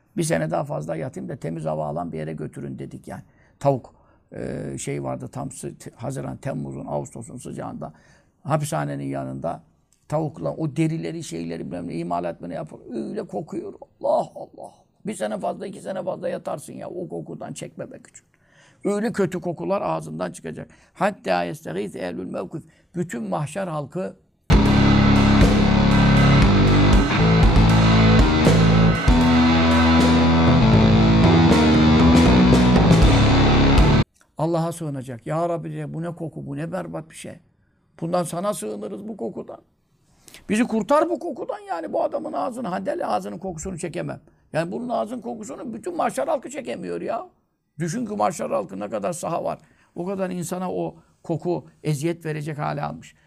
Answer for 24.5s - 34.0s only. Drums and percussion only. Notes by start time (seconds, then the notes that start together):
24.52 kick
24.65 crash
25.16 crash
25.41 kick, snare, crash
25.91 crash
26.17 crash
26.42 kick
26.67 crash
26.93 kick, crash
27.43 kick, crash
27.56 kick
27.69 crash
28.19 kick, crash
28.45 snare, crash
28.95 crash
29.08 kick, snare
29.21 crash
29.71 crash
29.99 snare
30.47 high tom
30.73 mid tom
31.24 mid tom
31.51 snare
31.74 mid tom
32.00 mid tom
32.15 snare
32.26 floor tom
32.53 snare
32.76 floor tom
32.91 snare
33.02 kick, crash
33.78 kick, crash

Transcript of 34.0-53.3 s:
Allah'a sığınacak. Ya Rabbi diye bu ne koku, bu ne berbat bir şey. Bundan sana sığınırız bu kokudan. Bizi kurtar bu kokudan yani bu adamın ağzını, Handel ağzının kokusunu çekemem. Yani bunun ağzının kokusunu bütün mahşer halkı çekemiyor ya. Düşün ki mahşer halkı ne kadar saha var. O kadar insana o koku eziyet verecek hale almış.